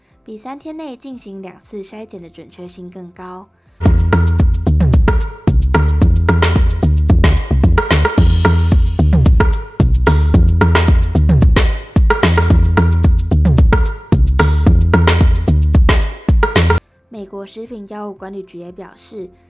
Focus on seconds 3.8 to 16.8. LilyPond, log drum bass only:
\new Staff \with { instrumentName = "Log drum bass" } { \clef bass \time 4/4 \key c \lydian \tempo 4 = 111 e,8 e,4 d,4 r8 c,8 d,8 | e,8 e,4 d,8 e,16 d,16 r16 c,16 e,16 r16 d,16 r16 | e,8 e,4 d,4 r8 b,,8 d,8 | e,8 e,4 d,4 r4 e,8 |
e,8 e,4 d,4 r8 c,8 d,8 | e,8 e,4 d,4 r4 e,8 | }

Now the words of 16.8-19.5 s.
美国食品药物管理局也表示，